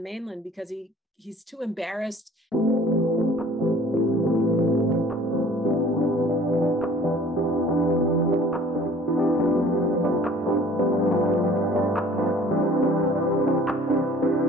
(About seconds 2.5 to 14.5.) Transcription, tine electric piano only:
X:1
M:4/4
L:1/8
Q:1/4=140
K:Am
V:1 name="Tine electric piano"
[A,CEGB]3 [A,CEGB]2 [A,CEGB]3 | [A,CEGB]3 [A,CEGB]2 [A,CEGB]2 z | [B,DEGB]3 [B,DEGB]2 [B,DEGB]3 | [B,DEGB]3 [B,DEGB]2 z2 [B,DEGd] |
[A,DFGB]3 [A,DFGB]2 [A,DFGB]3 | [A,DFGB]3 [A,DFGB]2 [A,DFGB]2 z | [CDEGB]3 [CDEGB]2 [CDEGB]3 |]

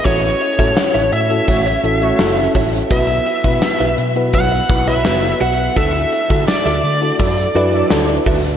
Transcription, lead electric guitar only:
X:1
M:4/4
L:1/16
Q:1/4=84
K:Bmix
V:1 name="Lead electric guitar"
c6 e8 z2 | e6 z2 f3 e3 f2 | e4 =d8- d2 z2 |]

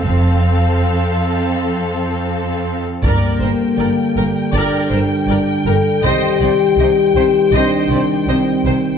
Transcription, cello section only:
X:1
M:4/4
L:1/16
Q:1/4=80
K:Gm
V:1 name="Cello section" clef=bass
F,,12- F,,3 z | G,,2 G,,2 G,,2 G,,2 G,,2 G,,2 G,,2 G,,2 | C,2 C,2 C,2 C,2 C,2 C,2 C,2 C,2 |]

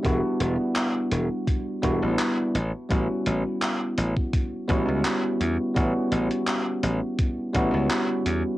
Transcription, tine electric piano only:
X:1
M:4/4
L:1/8
Q:"Swing 16ths" 1/4=84
K:Amix
V:1 name="Tine electric piano"
[G,B,DEF]4- [G,B,DEF] [G,B,DEF]2 z | [G,B,CEF]4- [G,B,CEF] [G,B,CEF]3 | [G,B,CEF]4- [G,B,CEF] [G,B,CEF]3 |]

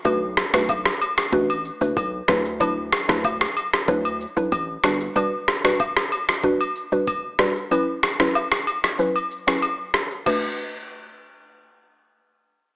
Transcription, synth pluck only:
X:1
M:4/4
L:1/16
Q:1/4=94
K:Bm
V:1 name="Synth pluck"
[A,DFB] z2 [A,DFB] z4 [A,DFB] z2 [A,DFB] z2 [F,DEB] z | [F,DEB] z2 [F,DEB] z4 [F,DEB] z2 [F,DEB] z2 [G,DFB]2 | [G,DFB] z2 [G,DFB] z4 [G,DFB] z2 [G,DFB] z2 [G,DFB] z | [F,CEB] z2 [F,CEB] z4 [F,CEB] z2 [F,CEB] z4 |
[A,DFB]16 |]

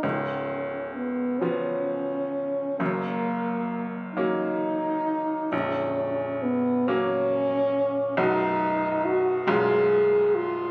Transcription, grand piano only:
X:1
M:6/8
L:1/8
Q:3/8=45
K:F#
V:1 name="Grand piano" clef=bass
[C,,,C,,]3 [E,B,C]3 | [F,,,F,,]3 [F,A,C]3 | [A,,,,A,,,]3 [F,A,C]3 | [B,,,,B,,,F,DF]3 [B,,,,B,,,G,CE]3 |]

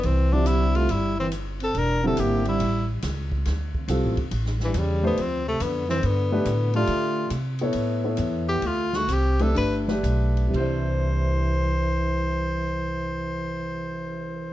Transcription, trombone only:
X:1
M:4/4
L:1/8
Q:"Swing" 1/4=140
K:C
V:1 name="Trombone" clef=bass
E, F, G, A, G, E, z C | D ^B, _B, G,2 z3 | z4 z G,, _D, =D, | F, C, D, E, D,3 A,- |
A,2 z4 z B, | A, A, C C D z3 | E,8- | E,8 |]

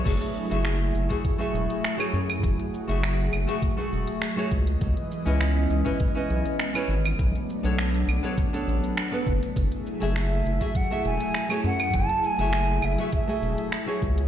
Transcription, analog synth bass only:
X:1
M:4/4
L:1/16
Q:1/4=101
K:F#m
V:1 name="Analog synth bass" clef=bass
F,,, z2 F,,,3 F,,, z3 E,,, z3 F,,2 | F,,, z2 F,,,3 F,,, z3 E,,, z3 C,,2 | C,, z2 C,,3 C,, z3 B,,, z3 G,,,2 | B,,, z2 B,,,3 B,,, z3 A,,, z3 F,,, z |
F,,, z2 F,,,3 F,,, z3 E,,, z3 F,,2 | F,,, z2 F,,,3 F,,, z3 E,,, z3 C,,2 |]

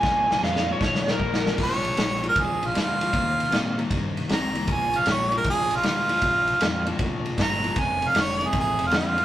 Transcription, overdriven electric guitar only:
X:1
M:4/4
L:1/8
Q:"Swing" 1/4=155
K:Eb
V:1 name="Overdriven electric guitar" clef=bass
[B,,F,]2 [B,,G,] [B,,F,] [B,,F,]2 [B,,G,] [B,,F,] | [B,,F,]2 [B,,G,] [B,,F,] [B,,F,]2 [B,,G,] [B,,F,] | [E,B,]2 [E,C] [E,B,] [E,B,]2 [E,C] [E,B,] | [B,,F,]2 [B,,G,] [B,,F,] [B,,F,]2 [B,,G,] [B,,F,] |
[B,,F,]2 [B,,G,] [B,,F,] [B,,F,]2 [B,,G,] [B,,F,] | [F,,C,]2 [F,,D,] [F,,C,] [F,,C,]2 [F,,D,] [F,,C,] |]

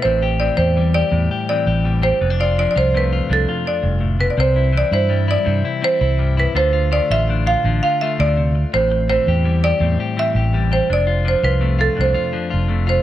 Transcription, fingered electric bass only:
X:1
M:12/8
L:1/8
Q:3/8=110
K:Am
V:1 name="Fingered electric bass" clef=bass
A,,,3 E,,3 E,, z2 A,,,3 | F,,,3 C,,3 C,, z2 F,,,3 | C,,3 G,,3 G,, z2 C,,3 | D,,3 A,,,3 A,,, z2 D,,3 |
A,,,3 E,,3 E,, z2 A,,,3 | F,,,3 C,,3 C,, z2 F,,,3 |]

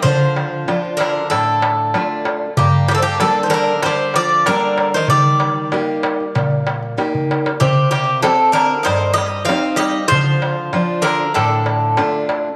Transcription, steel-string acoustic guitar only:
X:1
M:4/4
L:1/8
Q:1/4=96
K:Dphr
V:1 name="Steel-string acoustic guitar"
D,2 [F,DF]2 A,,2 [A,DF]2 | G,,2 [G,B,D]2 D,2 [G,B,D]2 | E,2 [B,EG]2 B,,2 [B,EG]2 | C,2 [CGe]2 G,,2 [CEG]2 |
D,2 [F,DF]2 A,,2 [A,DF]2 |]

